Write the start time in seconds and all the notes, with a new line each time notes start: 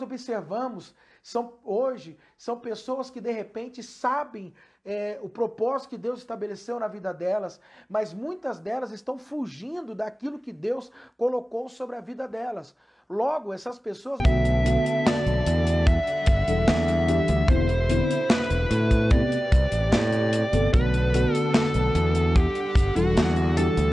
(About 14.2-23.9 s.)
Already playing: B3
14.24 B1 D3 A3 B3 F#4 A4 E5, kick, closed hi-hat
14.45 closed hi-hat
14.64 D3 A3 B3 F#4, closed hi-hat
14.86 closed hi-hat
15.06 D5, snare, closed hi-hat
15.26 B1, closed hi-hat
15.46 E2, closed hi-hat
15.67 closed hi-hat
15.86 G3 E5 F#5, kick, closed hi-hat
16.07 closed hi-hat
16.26 G1, kick, closed hi-hat
16.47 E1 E3 G3 D4 A4, closed hi-hat
16.68 E2 E5, snare, closed hi-hat
16.88 closed hi-hat
17.08 E3 G3 D4 G4, closed hi-hat
17.28 D2, closed hi-hat
17.48 E1 B2 D3 B3 C4 E4 C5, kick, closed hi-hat
17.69 closed hi-hat
17.89 D3 B3 C4 E4, closed hi-hat
18.11 closed hi-hat
18.30 B4, snare, closed hi-hat
18.50 E1, closed hi-hat
18.71 A2, closed hi-hat
18.91 kick, closed hi-hat
19.10 C3 A3 B3 G4 D5, kick, closed hi-hat
19.32 closed hi-hat
19.52 C2, kick, closed hi-hat
19.72 A1, closed hi-hat
19.92 A2 D5, snare, closed hi-hat
20.12 closed hi-hat
20.33 closed hi-hat
20.52 G1 C3 A3 B3 A4, closed hi-hat
20.72 B1 D3 A3 B3 F#4 A4 B4, kick, closed hi-hat
20.94 closed hi-hat
21.12 D3 A3 B3 F#4, closed hi-hat
21.34 A4, closed hi-hat
21.54 A4, snare, closed hi-hat
21.74 B1, closed hi-hat
21.95 E2, closed hi-hat
22.15 closed hi-hat
22.35 G3 G4 F#5, kick, closed hi-hat
22.55 closed hi-hat
22.75 G1, kick, closed hi-hat
22.96 E1 E3 G3 D4 F#4 A4, closed hi-hat
23.16 E2, snare, closed hi-hat
23.36 closed hi-hat
23.57 E3 G3 D4 G4 A4, closed hi-hat
23.77 D2, closed hi-hat